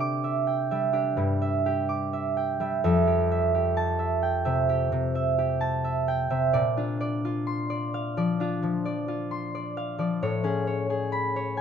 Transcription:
Already playing: C3 D4 G4 E5
0.00 D6
0.24 E5
0.47 G5
0.71 G3 E5
0.93 D4 G4
1.17 G2 G3
1.42 E5
1.66 G4
1.89 D6
2.13 E5
2.37 G5
2.60 G3 E5
2.84 F2 E5
3.07 G4
3.31 E5
3.55 G4
3.77 A5
3.99 E5
4.23 G5
4.45 C3 E5
4.69 G4
4.92 C3
5.15 E5
5.38 G4
5.61 A5
5.84 E5
6.08 G5
6.30 C3 E5
6.53 A#2 D5
6.77 D4 F4
7.01 D5
7.25 F4
7.47 C6
7.70 D5
7.94 F5
8.17 F3 D5
8.40 D4 F4
8.63 F3
8.85 D5
9.08 F4
9.31 C6
9.55 D5
9.77 F5
9.99 F3 D5
10.23 A2 C#5
10.44 C#4 G#4
10.67 C#5
10.90 G#4
11.12 B5
11.36 C#5
11.57 G#5

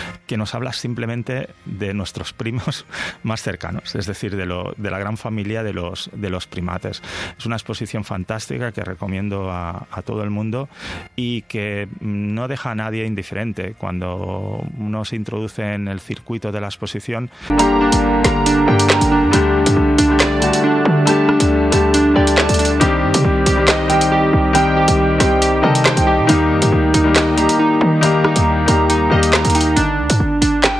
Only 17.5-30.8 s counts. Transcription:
Already playing: G1 D3 G3 A#3 D4 G4 G5
17.57 D3 G3 A#3 G4 A#5, closed hi-hat
17.81 D4
17.92 G1, closed hi-hat
18.22 G1 D3 G3 A#3 A#4 A#5, snare, closed hi-hat
18.46 D4, closed hi-hat
18.66 G2 D3 G3 A#3 G4 G5
18.79 closed hi-hat
18.90 A#5, snare, clap
19.01 G1, closed hi-hat
19.11 D4
19.23 G2
19.31 D2 D3 G3 A3 D4 G4, closed hi-hat
19.55 D#2
19.66 F#2, closed hi-hat
19.77 C2
19.98 C2 D4, closed hi-hat
20.08 D3 G3 A3 G4
20.20 D5, snare, clap, closed hi-hat
20.40 D3 G3 A3 F#4 A5, closed hi-hat
20.53 closed hi-hat
20.64 D4
20.85 D3
21.05 D3 G3 A3 G4 A5, closed hi-hat
21.29 D4, cross-stick
21.40 D2, closed hi-hat
21.70 D2 D3 G3 A3 G4 A5, closed hi-hat
21.94 D4, closed hi-hat
22.14 D2 D3 G3 A3 G4 D5 G5
22.27 closed hi-hat
22.38 D5 A5, snare, clap
22.49 D2, closed hi-hat
22.54 closed hi-hat
22.59 D4 D5, closed hi-hat
22.65 closed hi-hat
22.80 C2 D#3 G3 C4 D#4 G4, closed hi-hat
23.03 G2
23.14 C3, closed hi-hat
23.24 C2
23.46 C2 G4, closed hi-hat
23.56 D#3 G3 C4 G4
23.68 D#5, snare, clap, closed hi-hat
23.88 D#3 G3 C4 G4 G5, closed hi-hat
24.01 closed hi-hat
24.12 G4
24.33 C2
24.53 D#3 G3 C4 G4 G5, closed hi-hat
24.77 G4
24.88 C2, closed hi-hat
25.18 C2 D#3 G3 C4 G4 G5, snare, closed hi-hat
25.42 G4, closed hi-hat
25.62 C3 D#3 G3 C4 A4 A#4 D#5
25.75 closed hi-hat
25.85 C5 G5, snare, clap
25.97 C2, closed hi-hat
26.07 G4 G5
26.19 C3
26.27 D#2 D#3 G3 A#3 D#4 G4, closed hi-hat
26.51 F#2
26.62 G2, closed hi-hat
26.72 D2
26.94 D2 D#4, closed hi-hat
27.04 D#3 G3 A#3 G4
27.16 D#5, snare, clap, closed hi-hat
27.36 D#3 G3 A#3 G4 A#5, closed hi-hat
27.49 closed hi-hat
27.59 D#4
27.81 D#3
28.01 D#3 G3 A#3 G4 A#5, closed hi-hat
28.24 D#4, cross-stick
28.36 D#2, closed hi-hat
28.66 D#2 D#3 G3 A#3 G4 A#5, closed hi-hat
28.90 D#4, closed hi-hat
29.10 D#2 D#3 G3 A#3 G4 D#5
29.23 closed hi-hat
29.33 D#5 A#5, snare, clap
29.45 D#2, closed hi-hat
29.50 closed hi-hat
29.55 D#4 G5, closed hi-hat
29.61 closed hi-hat
29.76 G1 D4, closed hi-hat
29.98 D2
30.10 G2, closed hi-hat
30.20 G1
30.41 G1 D4, closed hi-hat
30.63 G5, snare, clap, closed hi-hat

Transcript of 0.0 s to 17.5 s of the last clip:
que nos habla simplemente de nuestros primos más cercanos, es decir, de, lo, de la gran familia de los, de los primates. Es una exposición fantástica que recomiendo a, todo el mundo y que no deja a nadie indiferente. Cuando uno se introduce en el circuito de la exposición,